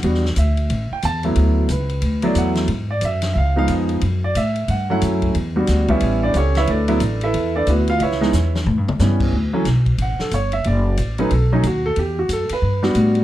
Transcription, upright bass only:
X:1
M:4/4
L:1/8
Q:"Swing" 1/4=181
K:D
V:1 name="Upright bass" clef=bass
E,,2 D,,2 A,,, z E,,2 | D,,2 C,,2 D,,2 E,,2 | ^G,,2 F,,2 C,,2 ^E,,2 | F,,2 A,,2 G,,2 F,,2 |
E,,2 D,,2 A,,,2 C,,2 | D,,2 A,,,2 E,,2 D,,2 | C,,2 E,,2 (3A,, G,, E,, G,,2 | D,,2 B,,,2 A,,, z G,,,2 |
F,,,2 A,,,2 B,,,2 ^D,,2 | E,,2 F,, z G,,2 A,,2 |]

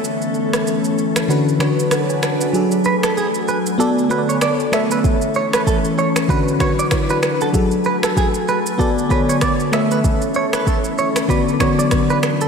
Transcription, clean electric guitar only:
X:1
M:4/4
L:1/16
Q:"Swing 16ths" 1/4=96
K:A
V:1 name="Clean electric guitar"
z16 | z2 B A G z B z A z B c d z e B | z2 c B A z c z B z c d z B z A | z2 B A G z B z A z B c d z e B |
z2 c B A z c z B z c d z B z A |]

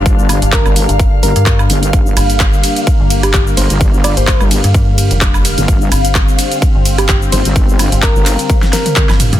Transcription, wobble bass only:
X:1
M:4/4
L:1/16
Q:"Swing 16ths" 1/4=128
K:Gm
V:1 name="Wobble bass" clef=bass
G,,,3 z2 G,,,2 z3 G,,, z3 G,,,2 | G,,,2 z12 G,,, G,,,- | G,,,3 z2 G,,,2 z8 G,,, | G,,,2 z12 G,,, G,,,- |
G,,,3 z2 G,,,2 z8 z |]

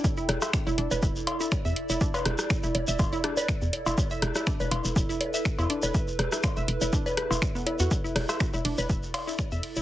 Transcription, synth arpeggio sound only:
X:1
M:4/4
L:1/16
Q:"Swing 16ths" 1/4=122
K:Clyd
V:1 name="Synth arpeggio sound"
z E z e z E D B z3 E z e z E | D B z3 E z e z E D B z3 E | z e z E D B z3 E z e z E D B | z3 E z e z E D B B E z B, E F |
z E z e z E D B z3 E z e z E |]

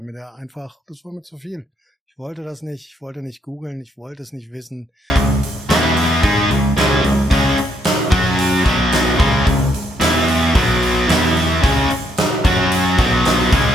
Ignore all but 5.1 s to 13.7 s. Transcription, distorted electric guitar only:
X:1
M:4/4
L:1/8
Q:1/4=111
K:Cblyd
V:1 name="Distorted electric guitar" clef=bass
[D,A,] z [=E,=B,=E]2 [A,_EA] [D,A,] [D,A,D] [D,A,] | [D,A,D] z2 [G,DG]2 [C,G,C]2 [D,A,D] | [D,A,] z [=E,=B,=E]2 [C,G,C]2 [E,B,E]2 | [D,A,D] z2 [G,DG]2 [C,G,C]2 [D,A,D] |]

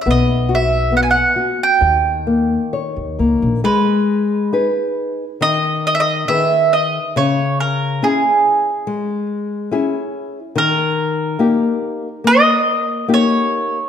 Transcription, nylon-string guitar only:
X:1
M:4/4
L:1/8
Q:1/4=69
K:D#phr
V:1 name="Nylon-string guitar"
B, F B, F D, A, c A, | [K:G#m] G,2 [DGB]2 D,2 [D,GB]2 | C,2 [CEG]2 G,2 [CEG]2 | D,2 [A,D=G]2 A,2 [A,DG]2 |]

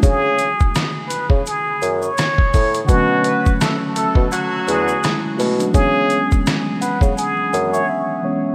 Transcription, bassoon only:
X:1
M:4/4
L:1/16
Q:"Swing 16ths" 1/4=84
K:C#phr
V:1 name="Bassoon" clef=bass
C,3 z4 C, z2 F,,2 z2 A,,2 | B,,3 z4 B,, z2 E,,2 z2 B,,2 | C,3 z4 C, z2 F,,2 z4 |]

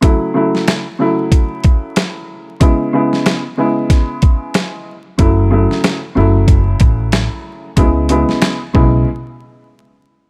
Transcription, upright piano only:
X:1
M:4/4
L:1/8
Q:"Swing 16ths" 1/4=93
K:F#m
V:1 name="Upright piano" clef=bass
[C,F,A,E] [C,F,A,E] z [C,F,A,E]4- [C,F,A,E] | [C,G,B,E] [C,G,B,E] z [C,G,B,E]4 z | [C,F,A,E] [C,F,A,E] z [C,F,A,E]4- [C,F,A,E] | [C,G,B,E] [C,G,B,E] z [C,G,B,E] z4 |]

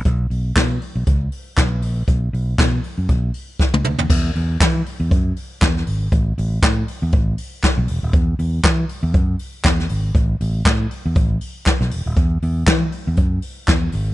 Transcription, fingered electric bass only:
X:1
M:4/4
L:1/16
Q:"Swing 16ths" 1/4=119
K:Alyd
V:1 name="Fingered electric bass" clef=bass
B,,,2 B,,,2 B,,2 z B,,, C,,2 z2 B,,,2 ^A,,,2 | B,,,2 B,,,2 B,,2 z F,, B,,,2 z3 C,, =D,, ^D,, | E,,2 E,,2 E,2 z E,, F,,2 z2 E,,2 G,,,2 | A,,,2 A,,,2 A,,2 z E,, A,,,2 z3 B,,, E,,, D,,, |
E,,2 E,,2 E,2 z E,, F,,2 z2 E,,2 G,,,2 | A,,,2 A,,,2 A,,2 z E,, A,,,2 z3 B,,, E,,, D,,, | E,,2 E,,2 E,2 z E,, F,,2 z2 E,,2 G,,,2 |]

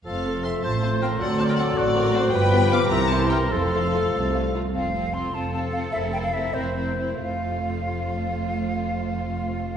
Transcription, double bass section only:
X:1
M:6/8
L:1/8
Q:3/8=99
K:F
V:1 name="Double bass section" clef=bass
F,,,3 A,,,3 | D,,3 A,,,3 | G,,,3 C,,3 | F,,,3 C,,3 |
F,,,3 F,,,3 | F,,,3 F,,,3 | F,,,6- | F,,,6 |]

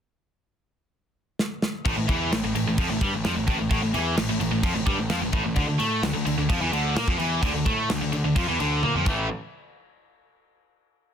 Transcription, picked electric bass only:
X:1
M:4/4
L:1/16
Q:1/4=129
K:Dm
V:1 name="Picked electric bass" clef=bass
z16 | A,,, A,,, E,,2 A,,, A,,, A,,, A,,, F,, A,,, G,, A,,, F,, A,,, A,,, A,,, | A,,, A,,, E,,2 A,,, A,,, A,,, A,,, F,, A,,, G,, A,,, F,, A,,, A,,, A,,, | D,, D,, A,,2 D,, D,, D,, D,, F,, E,, D,,2 B,, F,, E,,2 |
D,, D,, A,,2 D,, D,, D,, D,, F,, E,, D,,2 B,, F,, A,,,2 | z16 |]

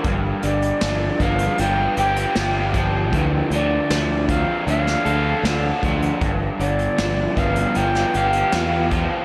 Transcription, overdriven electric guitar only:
X:1
M:4/4
L:1/8
Q:1/4=78
K:Gmix
V:1 name="Overdriven electric guitar" clef=bass
G,, D, F, B, F G F F, | D, F, F, C D A D F, | G,, D, F, B, F G F F, |]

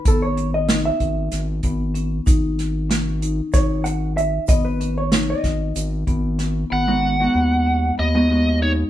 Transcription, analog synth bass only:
X:1
M:7/8
L:1/8
Q:1/4=95
K:G#m
V:1 name="Analog synth bass" clef=bass
G,,,3 G,,, G,,, G,,,2 | G,,,4 G,,,3 | G,,,3 G,,, G,,, G,,,2 | G,,,2 D,,2 D,,3 |]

